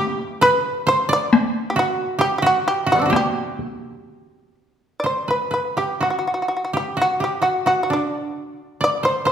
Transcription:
0.00 0.39 G4 medium
0.00 1.82 G4 medium
0.00 0.28 B4 medium
0.00 0.83 D5 medium
0.41 0.93 B4 medium
0.41 0.85 B4 loud
0.87 2.58 C5 medium
0.87 1.09 C5 medium
1.09 2.69 D5 medium
1.13 1.53 D5 loud
1.33 taiko rim medium
1.33 taiko high medium
1.70 1.77 G4 medium
1.76 2.25 F#4 medium
1.76 2.20 F#4 medium
2.19 2.48 G4 medium
2.19 2.37 G4 medium
2.38 2.86 F#4 medium
2.38 2.44 G4 medium
2.46 2.66 F#4 medium
2.68 2.88 G4 medium
2.86 3.05 F#4 medium
2.92 3.12 G3 soft
2.92 3.12 F#4 medium
2.96 5.10 B3 soft
2.96 5.34 C4 soft
3.02 5.44 D4 soft
3.06 5.17 F#4 soft
3.10 5.14 G4 medium
3.10 taiko rim medium
3.10 taiko high medium
3.16 4.54 G4 medium
3.59 taiko high soft
5.00 5.34 C5 medium
5.00 5.05 D5 medium
5.06 5.28 C5 medium
5.28 5.50 B4 soft
5.28 5.53 B4 medium
5.51 7.28 B4 medium
5.51 5.76 B4 medium
5.77 6.07 G4 medium
5.77 6.01 G4 medium
6.01 6.79 F#4 medium
6.01 6.09 F#4 medium
6.10 6.17 F#4 soft
6.19 6.25 F#4 soft
6.27 6.33 F#4 soft
6.34 6.41 F#4 soft
6.42 6.47 F#4 soft
6.48 6.55 F#4 soft
6.57 6.63 F#4 soft
6.65 6.71 F#4 soft
6.73 7.03 G4 medium
6.73 6.97 G4 medium
6.97 7.26 F#4 medium
7.02 7.21 F#4 medium
7.20 7.48 G4 medium
7.20 7.42 G4 medium
7.42 7.66 F#4 medium
7.42 7.65 F#4 medium
7.66 9.32 F#4 medium
7.66 7.82 F#4 medium
7.83 7.90 F#4 medium
7.90 9.32 D4 medium
7.90 8.57 D4 medium
8.81 9.32 D5 medium
8.81 9.04 D5 medium
9.03 9.25 C5 medium
9.25 9.32 C5 medium

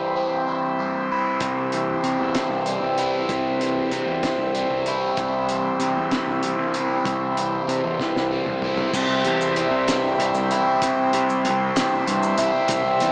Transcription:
0.00 1.41 C3 medium
0.00 0.48 E3 medium
0.00 0.79 G3 medium
0.00 0.16 C4 medium
0.00 1.11 E4 medium
0.00 8.91 E4 medium
0.00 8.90 G4 medium
0.00 8.91 C5 medium
0.00 8.91 E5 medium
0.16 2.03 C4 medium
0.48 1.73 E3 medium
0.79 2.66 G3 medium
1.11 2.99 E4 medium
1.40 1.92 C2 medium
1.40 3.30 C3 medium
1.40 kick loud
1.40 closed hi-hat medium
1.72 2.36 E3 medium
1.72 closed hi-hat medium
2.03 2.16 C3 medium
2.03 3.92 C4 medium
2.03 closed hi-hat medium
2.19 2.32 E2 medium
2.35 3.61 E3 medium
2.35 kick medium
2.35 snare loud
2.35 closed hi-hat medium
2.49 2.75 C2 medium
2.66 4.55 G3 medium
2.66 closed hi-hat medium
2.82 3.20 C2 medium
2.98 4.87 E4 medium
2.98 closed hi-hat medium
3.29 3.80 C2 medium
3.29 5.19 C3 medium
3.29 kick loud
3.29 closed hi-hat medium
3.61 4.24 E3 medium
3.61 closed hi-hat medium
3.91 4.04 C3 medium
3.91 5.82 C4 medium
3.91 closed hi-hat medium
4.06 4.20 E2 medium
4.23 5.52 E3 medium
4.23 kick medium
4.23 snare loud
4.23 closed hi-hat medium
4.38 4.64 C2 medium
4.55 6.44 G3 medium
4.55 closed hi-hat medium
4.70 5.08 C2 medium
4.86 6.75 E4 medium
4.86 closed hi-hat medium
5.17 5.68 C2 medium
5.17 7.06 C3 medium
5.17 kick loud
5.17 closed hi-hat medium
5.49 6.13 E3 medium
5.49 closed hi-hat medium
5.79 5.93 C3 medium
5.79 7.38 C4 medium
5.79 closed hi-hat medium
5.95 6.08 E2 medium
6.11 7.36 E3 medium
6.11 kick medium
6.11 snare loud
6.11 closed hi-hat medium
6.27 6.52 C2 medium
6.43 8.00 G3 medium
6.43 closed hi-hat medium
6.58 6.96 C2 medium
6.74 8.32 E4 medium
6.74 closed hi-hat medium
7.05 7.56 C2 medium
7.05 8.63 C3 medium
7.05 kick loud
7.05 closed hi-hat medium
7.37 7.98 E3 medium
7.37 closed hi-hat medium
7.67 7.81 C3 medium
7.67 8.93 C4 medium
7.67 closed hi-hat medium
7.85 7.97 E2 medium
8.00 8.94 E3 medium
8.00 kick medium
8.00 snare soft
8.16 8.41 C2 medium
8.16 snare soft
8.31 8.94 G3 medium
8.46 8.85 C2 medium
8.46 mid tom medium
8.62 8.95 E4 medium
8.62 mid tom medium
8.78 floor tom medium
8.92 9.06 C2 medium
8.92 10.83 C3 medium
8.92 13.11 E4 medium
8.92 13.11 G4 medium
8.92 13.11 C5 medium
8.92 13.11 E5 loud
8.92 kick loud
8.92 crash loud
8.92 maracas medium
9.09 9.22 C2 medium
9.24 9.63 E2 medium
9.24 10.20 G3 medium
9.24 closed hi-hat medium
9.41 maracas medium
9.56 11.45 C4 medium
9.56 closed hi-hat medium
9.71 10.09 C3 medium
9.88 11.76 E3 medium
9.88 snare loud
9.88 closed hi-hat medium
9.88 maracas medium
10.19 10.31 C2 loud
10.19 11.13 G3 medium
10.19 closed hi-hat medium
10.34 10.60 C2 medium
10.34 maracas medium
10.51 12.38 E4 medium
10.51 closed hi-hat medium
10.82 12.69 C3 medium
10.82 kick loud
10.82 closed hi-hat medium
10.82 maracas medium
11.13 11.46 C3 medium
11.13 12.06 G3 medium
11.13 closed hi-hat medium
11.29 maracas medium
11.45 11.70 C2 medium
11.45 13.11 C4 medium
11.45 closed hi-hat medium
11.76 13.11 E3 medium
11.76 snare loud
11.76 closed hi-hat medium
11.76 maracas medium
12.06 12.32 G2 medium
12.06 13.00 G3 medium
12.06 closed hi-hat medium
12.23 maracas medium
12.38 12.50 C2 medium
12.38 13.11 E4 medium
12.38 closed hi-hat medium
12.68 12.81 C2 medium
12.68 13.11 C3 medium
12.68 kick loud
12.68 closed hi-hat medium
12.68 maracas medium
12.84 12.97 C2 medium
13.00 13.11 E2 medium
13.00 13.11 G3 medium
13.00 closed hi-hat medium

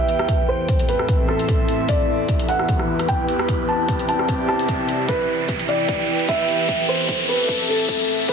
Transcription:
0.00 0.27 E2 medium
0.00 0.27 E3 medium
0.00 0.27 B3 medium
0.00 0.93 E4 medium
0.00 0.27 G4 medium
0.00 0.29 B4 medium
0.00 0.41 E5 medium
0.00 0.93 G5 medium
0.00 riser medium
0.09 closed hi-hat medium
0.19 cross-stick medium
0.28 1.87 A2 medium
0.28 3.45 E3 medium
0.28 1.87 C4 medium
0.28 2.53 A4 medium
0.28 1.87 A4 medium
0.28 kick loud
0.28 closed hi-hat medium
0.48 0.83 C5 medium
0.58 2.53 E5 medium
0.69 kick medium
0.69 closed hi-hat medium
0.79 closed hi-hat medium
0.89 1.23 B4 medium
0.89 closed hi-hat medium
0.99 1.89 C6 medium
0.99 cross-stick soft
1.09 kick loud
1.09 closed hi-hat medium
1.28 1.81 A4 medium
1.28 cross-stick soft
1.39 closed hi-hat medium
1.49 kick loud
1.49 closed hi-hat medium
1.69 closed hi-hat medium
1.89 3.47 E2 medium
1.89 3.47 B3 medium
1.89 4.12 E4 medium
1.89 5.05 G4 medium
1.89 2.41 D5 loud
1.89 kick medium
1.89 closed hi-hat medium
2.23 4.13 B4 medium
2.29 kick medium
2.29 closed hi-hat medium
2.39 closed hi-hat medium
2.49 3.01 F#5 medium
2.49 closed hi-hat medium
2.59 3.88 G4 medium
2.59 cross-stick soft
2.69 kick loud
2.69 closed hi-hat medium
2.79 cross-stick soft
2.99 cross-stick soft
2.99 closed hi-hat medium
3.09 3.61 G5 medium
3.09 kick loud
3.09 closed hi-hat medium
3.29 closed hi-hat medium
3.39 cross-stick medium
3.49 5.07 C2 medium
3.49 5.07 C3 medium
3.49 5.09 C4 medium
3.49 5.07 E4 medium
3.49 kick medium
3.49 closed hi-hat medium
3.69 4.03 A5 medium
3.77 5.73 D5 medium
3.89 5.73 G4 medium
3.89 kick medium
3.89 closed hi-hat medium
3.99 closed hi-hat soft
4.09 4.43 A5 medium
4.09 closed hi-hat soft
4.19 5.73 E5 loud
4.19 cross-stick medium
4.29 kick loud
4.29 closed hi-hat medium
4.49 5.01 A5 medium
4.49 cross-stick medium
4.59 closed hi-hat medium
4.69 kick loud
4.69 closed hi-hat medium
4.89 closed hi-hat medium
5.08 6.67 E2 medium
5.08 8.25 E3 medium
5.08 6.67 B3 medium
5.08 7.33 E4 medium
5.08 6.67 G4 medium
5.08 5.61 B4 loud
5.08 kick loud
5.08 closed hi-hat medium
5.27 7.29 G5 medium
5.49 kick loud
5.49 closed hi-hat medium
5.57 6.69 B4 medium
5.57 closed hi-hat medium
5.69 6.21 D5 medium
5.69 closed hi-hat soft
5.89 kick loud
5.89 closed hi-hat medium
6.19 closed hi-hat soft
6.29 6.81 E5 loud
6.29 kick loud
6.29 closed hi-hat medium
6.49 closed hi-hat medium
6.68 8.27 A2 medium
6.68 8.27 C4 medium
6.68 8.33 A4 medium
6.68 8.27 A4 medium
6.68 kick loud
6.68 closed hi-hat medium
6.87 7.23 C5 medium
6.87 8.33 E5 medium
7.09 kick loud
7.09 closed hi-hat medium
7.19 8.29 A5 medium
7.19 closed hi-hat soft
7.29 7.63 B4 medium
7.29 closed hi-hat soft
7.49 kick loud
7.49 closed hi-hat medium
7.69 8.21 A4 loud
7.79 closed hi-hat medium
7.89 kick loud
7.89 closed hi-hat medium
8.09 closed hi-hat medium
8.28 8.33 E2 medium
8.28 8.33 E3 medium
8.28 8.33 B3 medium
8.28 8.33 E4 medium
8.28 8.33 G4 medium
8.28 8.33 B4 loud
8.28 kick loud
8.28 closed hi-hat medium

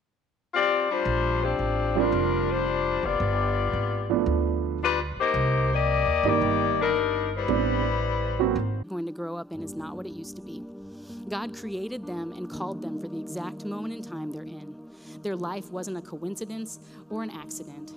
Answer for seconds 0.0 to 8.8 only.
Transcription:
0.53 0.87 C4 medium
0.53 0.87 F4 medium
0.53 0.87 G4 medium
0.53 0.87 D5 loud
0.90 1.43 G3 medium
0.90 1.42 D4 medium
0.90 1.43 F4 medium
0.90 1.43 C5 medium
1.05 1.55 A#1 medium
1.43 1.96 F3 medium
1.43 1.96 C4 medium
1.43 1.97 D4 medium
1.43 1.96 G4 medium
1.59 2.09 A1 medium
1.96 2.63 F3 medium
1.96 2.63 G3 medium
1.96 2.50 G3 medium
1.96 2.63 C4 medium
1.96 2.64 D4 medium
1.96 2.50 D4 medium
1.96 2.49 F4 medium
1.96 2.50 A#4 medium
2.12 2.99 F1 medium
2.50 3.04 G3 medium
2.50 3.04 D4 medium
2.50 3.03 F4 medium
2.50 3.03 C5 medium
3.03 3.19 F#1 medium
3.03 4.11 B3 medium
3.03 4.11 F4 medium
3.03 4.11 G4 medium
3.03 4.11 D5 medium
3.20 3.70 G1 medium
3.73 4.23 G#1 medium
4.10 4.77 F3 medium
4.10 4.77 A3 medium
4.10 4.78 B3 medium
4.10 4.78 D4 medium
4.26 5.13 D2 medium
4.83 4.99 G3 medium
4.83 4.99 D4 medium
4.83 4.99 F4 medium
4.83 4.99 B4 medium
5.17 5.69 A#3 medium
5.17 5.69 D#4 medium
5.17 5.68 G4 medium
5.17 5.69 C5 medium
5.17 muted upright bass stroke soft
5.34 6.02 C2 medium
5.73 6.25 A#3 medium
5.73 6.26 G4 medium
5.73 6.26 D5 medium
5.73 6.26 D#5 loud
6.06 6.22 D#2 medium
6.23 6.40 G2 medium
6.23 6.92 D#3 medium
6.23 6.92 G3 medium
6.23 6.93 A#3 medium
6.23 6.79 A#3 medium
6.23 6.92 D5 medium
6.27 6.80 D#4 medium
6.27 6.80 G4 medium
6.27 6.80 D5 loud
6.42 7.45 G1 medium
6.80 7.29 G3 medium
6.80 7.29 D4 medium
6.80 7.29 D#4 medium
6.80 7.29 A#4 medium
7.36 8.58 G3 medium
7.36 8.58 E4 medium
7.36 8.58 B4 medium
7.36 8.83 C5 medium
7.48 8.52 A1 medium
7.48 7.82 G3 medium
7.48 7.82 B3 medium
7.48 7.82 C4 medium
7.48 7.82 D4 medium
8.39 8.54 F#3 medium
8.39 8.55 A#3 medium
8.39 8.55 C4 medium
8.39 8.55 F#4 medium
8.56 8.83 G#1 medium

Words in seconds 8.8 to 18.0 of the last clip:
going to grow up in is not what it used to be. God created them and called them for the exact moment in time they're in. Their life wasn't a coincidence or an accident.